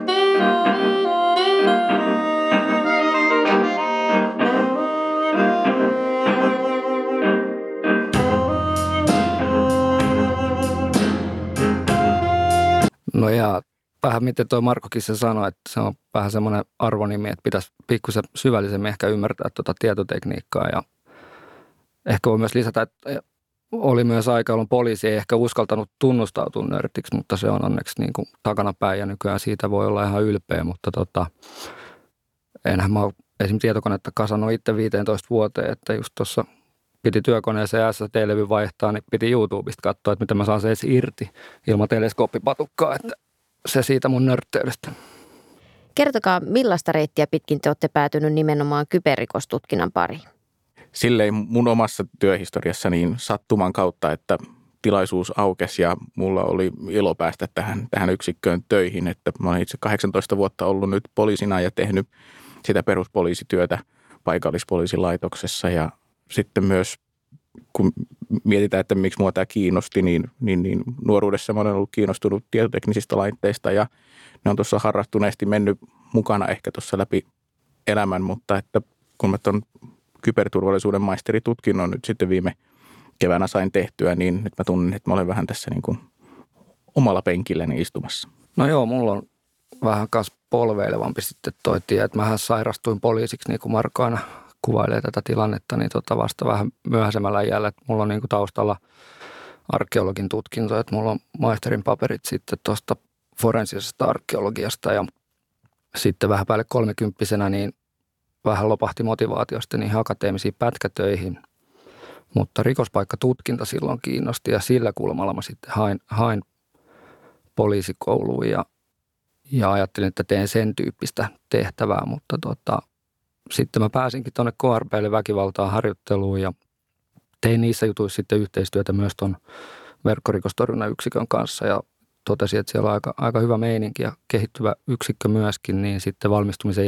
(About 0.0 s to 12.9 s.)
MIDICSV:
0, 0, Header, 1, 7, 480
1, 0, Start_track
1, 0, Key_signature, -3, "minor"
1, 0, Tempo, 623053
1, 514, Time_signature, 12, 3, 24, 8
1, 9927, End_track
2, 0, Start_track
2, 0, Title_t, "Harmonica"
2, 0, Program_c, 0, 22
2, 2199, Note_on_c, 0, 77, 77
2, 2308, Note_on_c, 0, 75, 82
2, 2319, Note_off_c, 0, 77, 0
2, 2416, Note_off_c, 0, 75, 0
2, 2421, Note_on_c, 0, 72, 81
2, 2547, Note_on_c, 0, 70, 72
2, 2558, Note_off_c, 0, 72, 0
2, 2653, Note_off_c, 0, 70, 0
2, 2657, Note_on_c, 0, 59, 52
2, 2657, Note_on_c, 0, 63, 52
2, 2657, Note_on_c, 0, 67, 75
2, 2717, Note_off_c, 0, 63, 0
2, 2718, Note_off_c, 0, 59, 0
2, 2794, Note_on_c, 0, 65, 72
2, 2805, Note_off_c, 0, 67, 0
2, 2908, Note_on_c, 0, 63, 81
2, 2920, Note_off_c, 0, 65, 0
2, 3260, Note_off_c, 0, 63, 0
2, 9927, End_track
3, 0, Start_track
3, 0, Title_t, "Tonewheel organ"
3, 0, Program_c, 1, 16
3, 0, Note_on_c, 1, 58, 55
3, 0, Note_on_c, 1, 63, 58
3, 0, Note_on_c, 1, 67, 61
3, 0, Note_on_c, 1, 72, 55
3, 488, Note_off_c, 1, 58, 0
3, 490, Note_off_c, 1, 72, 0
3, 491, Note_off_c, 1, 63, 0
3, 491, Note_off_c, 1, 67, 0
3, 527, Note_on_c, 1, 63, 57
3, 527, Note_on_c, 1, 72, 60
3, 530, Note_on_c, 1, 58, 54
3, 530, Note_on_c, 1, 67, 57
3, 3370, Note_off_c, 1, 63, 0
3, 3370, Note_off_c, 1, 72, 0
3, 3372, Note_off_c, 1, 58, 0
3, 3372, Note_off_c, 1, 67, 0
3, 3383, Note_on_c, 1, 67, 60
3, 3388, Note_on_c, 1, 63, 58
3, 3393, Note_on_c, 1, 72, 59
3, 3394, Note_on_c, 1, 70, 62
3, 6237, Note_off_c, 1, 67, 0
3, 6240, Note_off_c, 1, 63, 0
3, 6243, Note_off_c, 1, 70, 0
3, 6243, Note_off_c, 1, 72, 0
3, 6266, Note_on_c, 1, 57, 50
3, 6271, Note_on_c, 1, 72, 52
3, 6273, Note_on_c, 1, 64, 54
3, 6273, Note_on_c, 1, 66, 51
3, 6508, Note_off_c, 1, 57, 0
3, 6508, Note_on_c, 1, 63, 58
3, 6511, Note_off_c, 1, 72, 0
3, 6512, Note_off_c, 1, 64, 0
3, 6512, Note_off_c, 1, 66, 0
3, 6513, Note_on_c, 1, 56, 58
3, 6518, Note_on_c, 1, 65, 57
3, 6520, Note_on_c, 1, 72, 62
3, 9123, Note_off_c, 1, 63, 0
3, 9125, Note_off_c, 1, 56, 0
3, 9128, Note_off_c, 1, 65, 0
3, 9129, Note_off_c, 1, 72, 0
3, 9149, Note_on_c, 1, 72, 58
3, 9154, Note_on_c, 1, 68, 58
3, 9157, Note_on_c, 1, 63, 57
3, 9159, Note_on_c, 1, 65, 60
3, 9927, Note_off_c, 1, 63, 0
3, 9927, Note_off_c, 1, 65, 0
3, 9927, Note_off_c, 1, 68, 0
3, 9927, Note_off_c, 1, 72, 0
3, 9927, End_track
4, 0, Start_track
4, 0, Title_t, "Tenor saxophone"
4, 0, Program_c, 2, 66
4, 61, Note_on_c, 2, 67, 90
4, 307, Note_on_c, 2, 65, 78
4, 318, Note_off_c, 2, 67, 0
4, 561, Note_on_c, 2, 67, 71
4, 573, Note_off_c, 2, 65, 0
4, 809, Note_on_c, 2, 65, 76
4, 820, Note_off_c, 2, 67, 0
4, 1015, Note_off_c, 2, 65, 0
4, 1049, Note_on_c, 2, 67, 85
4, 1255, Note_off_c, 2, 67, 0
4, 1287, Note_on_c, 2, 65, 80
4, 1524, Note_on_c, 2, 63, 85
4, 1536, Note_off_c, 2, 65, 0
4, 2907, Note_off_c, 2, 63, 0
4, 3422, Note_on_c, 2, 60, 82
4, 3663, Note_on_c, 2, 63, 81
4, 3675, Note_off_c, 2, 60, 0
4, 4126, Note_on_c, 2, 65, 70
4, 4138, Note_off_c, 2, 63, 0
4, 4375, Note_on_c, 2, 60, 77
4, 4387, Note_off_c, 2, 65, 0
4, 5772, Note_off_c, 2, 60, 0
4, 6298, Note_on_c, 2, 60, 85
4, 6533, Note_on_c, 2, 63, 75
4, 6544, Note_off_c, 2, 60, 0
4, 6988, Note_off_c, 2, 63, 0
4, 6997, Note_on_c, 2, 65, 86
4, 7240, Note_on_c, 2, 60, 94
4, 7252, Note_off_c, 2, 65, 0
4, 8645, Note_off_c, 2, 60, 0
4, 9166, Note_on_c, 2, 65, 84
4, 9392, Note_off_c, 2, 65, 0
4, 9412, Note_on_c, 2, 65, 80
4, 9927, Note_off_c, 2, 65, 0
4, 9927, End_track
5, 0, Start_track
5, 0, Title_t, "Clean electric guitar"
5, 0, Program_c, 3, 27
5, 266, Note_on_c, 3, 63, 53
5, 272, Note_on_c, 3, 58, 47
5, 281, Note_on_c, 3, 55, 44
5, 414, Note_off_c, 3, 63, 0
5, 417, Note_off_c, 3, 58, 0
5, 421, Note_off_c, 3, 55, 0
5, 501, Note_on_c, 3, 48, 70
5, 508, Note_on_c, 3, 58, 79
5, 510, Note_on_c, 3, 55, 74
5, 511, Note_on_c, 3, 63, 82
5, 652, Note_off_c, 3, 48, 0
5, 655, Note_off_c, 3, 58, 0
5, 656, Note_off_c, 3, 55, 0
5, 657, Note_off_c, 3, 63, 0
5, 1224, Note_on_c, 3, 63, 47
5, 1234, Note_on_c, 3, 58, 44
5, 1240, Note_on_c, 3, 55, 38
5, 1373, Note_off_c, 3, 63, 0
5, 1378, Note_off_c, 3, 58, 0
5, 1381, Note_off_c, 3, 55, 0
5, 1455, Note_on_c, 3, 48, 51
5, 1460, Note_on_c, 3, 55, 59
5, 1467, Note_on_c, 3, 58, 58
5, 1472, Note_on_c, 3, 63, 64
5, 1609, Note_off_c, 3, 48, 0
5, 1611, Note_off_c, 3, 55, 0
5, 1614, Note_off_c, 3, 58, 0
5, 1617, Note_off_c, 3, 63, 0
5, 1939, Note_on_c, 3, 48, 73
5, 1948, Note_on_c, 3, 55, 73
5, 1949, Note_on_c, 3, 58, 73
5, 1949, Note_on_c, 3, 63, 74
5, 2090, Note_off_c, 3, 48, 0
5, 2095, Note_off_c, 3, 55, 0
5, 2095, Note_off_c, 3, 58, 0
5, 2095, Note_off_c, 3, 63, 0
5, 2658, Note_on_c, 3, 63, 51
5, 2665, Note_on_c, 3, 58, 55
5, 2678, Note_on_c, 3, 55, 47
5, 2810, Note_off_c, 3, 63, 0
5, 2813, Note_off_c, 3, 58, 0
5, 2819, Note_off_c, 3, 55, 0
5, 3152, Note_on_c, 3, 63, 60
5, 3155, Note_on_c, 3, 58, 51
5, 3164, Note_on_c, 3, 55, 50
5, 3296, Note_off_c, 3, 63, 0
5, 3298, Note_off_c, 3, 58, 0
5, 3303, Note_off_c, 3, 55, 0
5, 3385, Note_on_c, 3, 48, 67
5, 3393, Note_on_c, 3, 55, 72
5, 3396, Note_on_c, 3, 58, 73
5, 3399, Note_on_c, 3, 63, 82
5, 3533, Note_off_c, 3, 48, 0
5, 3537, Note_off_c, 3, 55, 0
5, 3538, Note_off_c, 3, 58, 0
5, 3540, Note_off_c, 3, 63, 0
5, 4104, Note_on_c, 3, 63, 46
5, 4114, Note_on_c, 3, 58, 43
5, 4121, Note_on_c, 3, 55, 39
5, 4252, Note_off_c, 3, 63, 0
5, 4257, Note_off_c, 3, 58, 0
5, 4261, Note_off_c, 3, 55, 0
5, 4350, Note_on_c, 3, 48, 55
5, 4355, Note_on_c, 3, 55, 50
5, 4364, Note_on_c, 3, 58, 56
5, 4367, Note_on_c, 3, 63, 60
5, 4495, Note_off_c, 3, 48, 0
5, 4498, Note_off_c, 3, 55, 0
5, 4502, Note_off_c, 3, 58, 0
5, 4504, Note_off_c, 3, 63, 0
5, 4823, Note_on_c, 3, 48, 70
5, 4830, Note_on_c, 3, 55, 76
5, 4831, Note_on_c, 3, 58, 68
5, 4835, Note_on_c, 3, 63, 77
5, 4972, Note_off_c, 3, 48, 0
5, 4975, Note_off_c, 3, 55, 0
5, 4975, Note_off_c, 3, 58, 0
5, 4977, Note_off_c, 3, 63, 0
5, 5562, Note_on_c, 3, 63, 54
5, 5572, Note_on_c, 3, 58, 46
5, 5576, Note_on_c, 3, 55, 43
5, 5701, Note_off_c, 3, 63, 0
5, 5706, Note_off_c, 3, 58, 0
5, 5708, Note_off_c, 3, 55, 0
5, 6039, Note_on_c, 3, 63, 54
5, 6047, Note_on_c, 3, 58, 46
5, 6059, Note_on_c, 3, 55, 41
5, 6179, Note_off_c, 3, 63, 0
5, 6183, Note_off_c, 3, 58, 0
5, 6189, Note_off_c, 3, 55, 0
5, 6270, Note_on_c, 3, 41, 63
5, 6275, Note_on_c, 3, 51, 70
5, 6277, Note_on_c, 3, 60, 73
5, 6279, Note_on_c, 3, 56, 72
5, 6415, Note_off_c, 3, 41, 0
5, 6417, Note_off_c, 3, 51, 0
5, 6418, Note_off_c, 3, 60, 0
5, 6419, Note_off_c, 3, 56, 0
5, 6992, Note_on_c, 3, 60, 45
5, 7003, Note_on_c, 3, 56, 38
5, 7009, Note_on_c, 3, 51, 38
5, 7135, Note_off_c, 3, 60, 0
5, 7141, Note_off_c, 3, 56, 0
5, 7144, Note_off_c, 3, 51, 0
5, 7233, Note_on_c, 3, 41, 50
5, 7246, Note_on_c, 3, 51, 50
5, 7247, Note_on_c, 3, 56, 52
5, 7251, Note_on_c, 3, 60, 57
5, 7376, Note_off_c, 3, 41, 0
5, 7382, Note_off_c, 3, 51, 0
5, 7383, Note_off_c, 3, 56, 0
5, 7385, Note_off_c, 3, 60, 0
5, 7696, Note_on_c, 3, 41, 64
5, 7698, Note_on_c, 3, 51, 74
5, 7704, Note_on_c, 3, 56, 76
5, 7709, Note_on_c, 3, 60, 72
5, 7847, Note_off_c, 3, 41, 0
5, 7848, Note_off_c, 3, 51, 0
5, 7851, Note_off_c, 3, 56, 0
5, 7854, Note_off_c, 3, 60, 0
5, 8426, Note_on_c, 3, 60, 55
5, 8445, Note_on_c, 3, 56, 51
5, 8453, Note_on_c, 3, 51, 43
5, 8572, Note_off_c, 3, 60, 0
5, 8582, Note_off_c, 3, 56, 0
5, 8586, Note_off_c, 3, 51, 0
5, 8909, Note_on_c, 3, 60, 54
5, 8918, Note_on_c, 3, 56, 55
5, 8927, Note_on_c, 3, 51, 45
5, 9054, Note_off_c, 3, 60, 0
5, 9059, Note_off_c, 3, 56, 0
5, 9063, Note_off_c, 3, 51, 0
5, 9145, Note_on_c, 3, 41, 64
5, 9154, Note_on_c, 3, 51, 72
5, 9157, Note_on_c, 3, 56, 74
5, 9158, Note_on_c, 3, 60, 73
5, 9292, Note_off_c, 3, 41, 0
5, 9296, Note_off_c, 3, 51, 0
5, 9298, Note_off_c, 3, 56, 0
5, 9298, Note_off_c, 3, 60, 0
5, 9866, Note_on_c, 3, 60, 50
5, 9868, Note_on_c, 3, 56, 39
5, 9883, Note_on_c, 3, 51, 34
5, 9927, Note_off_c, 3, 51, 0
5, 9927, Note_off_c, 3, 56, 0
5, 9927, Note_off_c, 3, 60, 0
5, 9927, End_track
6, 0, Start_track
6, 0, Title_t, "Fretless electric bass"
6, 0, Program_c, 4, 35
6, 6269, Note_on_c, 4, 29, 82
6, 6959, Note_off_c, 4, 29, 0
6, 6999, Note_on_c, 4, 29, 81
6, 7444, Note_off_c, 4, 29, 0
6, 7474, Note_on_c, 4, 29, 69
6, 7693, Note_off_c, 4, 29, 0
6, 7707, Note_on_c, 4, 29, 95
6, 8398, Note_off_c, 4, 29, 0
6, 8436, Note_on_c, 4, 29, 74
6, 8882, Note_off_c, 4, 29, 0
6, 8921, Note_on_c, 4, 29, 86
6, 9137, Note_off_c, 4, 29, 0
6, 9156, Note_on_c, 4, 29, 85
6, 9843, Note_off_c, 4, 29, 0
6, 9881, Note_on_c, 4, 29, 82
6, 9927, Note_off_c, 4, 29, 0
6, 9927, End_track
7, 0, Start_track
7, 0, Title_t, "Drums"
7, 6264, Note_on_c, 9, 42, 69
7, 6268, Note_on_c, 9, 36, 88
7, 6341, Note_off_c, 9, 42, 0
7, 6345, Note_off_c, 9, 36, 0
7, 6749, Note_on_c, 9, 42, 56
7, 6826, Note_off_c, 9, 42, 0
7, 6987, Note_on_c, 9, 42, 78
7, 7004, Note_on_c, 9, 38, 103
7, 7064, Note_off_c, 9, 42, 0
7, 7081, Note_off_c, 9, 38, 0
7, 7469, Note_on_c, 9, 42, 51
7, 7546, Note_off_c, 9, 42, 0
7, 7702, Note_on_c, 9, 42, 71
7, 7707, Note_on_c, 9, 36, 89
7, 7779, Note_off_c, 9, 42, 0
7, 7784, Note_off_c, 9, 36, 0
7, 8184, Note_on_c, 9, 42, 54
7, 8261, Note_off_c, 9, 42, 0
7, 8423, Note_on_c, 9, 42, 78
7, 8440, Note_on_c, 9, 38, 101
7, 8500, Note_off_c, 9, 42, 0
7, 8517, Note_off_c, 9, 38, 0
7, 8904, Note_on_c, 9, 42, 56
7, 8981, Note_off_c, 9, 42, 0
7, 9148, Note_on_c, 9, 42, 77
7, 9153, Note_on_c, 9, 36, 85
7, 9225, Note_off_c, 9, 42, 0
7, 9230, Note_off_c, 9, 36, 0
7, 9632, Note_on_c, 9, 42, 60
7, 9709, Note_off_c, 9, 42, 0
7, 9873, Note_on_c, 9, 42, 78
7, 9890, Note_on_c, 9, 38, 107
7, 9927, Note_off_c, 9, 38, 0
7, 9927, Note_off_c, 9, 42, 0
7, 9927, End_track
0, 0, End_of_file